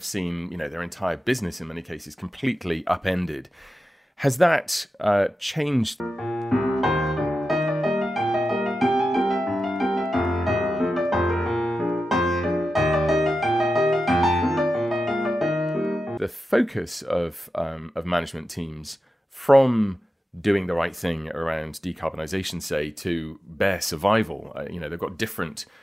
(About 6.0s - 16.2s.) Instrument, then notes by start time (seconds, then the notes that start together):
upright piano
Already playing: D5
6.18 A#2
6.51 C2 C3
6.83 D#2 D#3 C5
7.17 D2 D3 D5
7.50 D#3 D#5
7.68 D5
7.83 G3 A#3 A#4 D#5
8.01 F5
8.16 A#2 G5
8.34 D#5
8.49 G3 A#3 A#4 D#5
8.66 F5
8.81 C3 G5
8.99 G#5
9.14 G3 C4 A#4 G5
9.30 E5
9.47 G2
9.64 F5
9.80 G3 C4 A#4 G5
9.97 E5
10.13 F1 F2 F5
10.46 C1 C2 D#5
10.80 F3 C4 A4
10.96 D5
11.12 F1 F2 C5
11.30 A#4
11.46 A#2
11.79 F3 D4 G#4
12.11 F2 C5
12.43 F3 D4 G#4 D5
12.75 D#2 D#5
12.93 D5
13.09 D#3 D#4 G4 D#5
13.26 F5
13.42 A#2 G5
13.60 D#5
13.75 D#3 D#4 G4 D#5
13.93 F5
14.07 F2 G5
14.23 A5
14.42 D#3 C4 F4
14.57 D5
14.74 A#2
14.91 D#5
15.07 G#3 A#3 F4 F5
15.25 D5
15.41 D#3 D#5
15.74 G3 A#3 D#4
16.07 A#2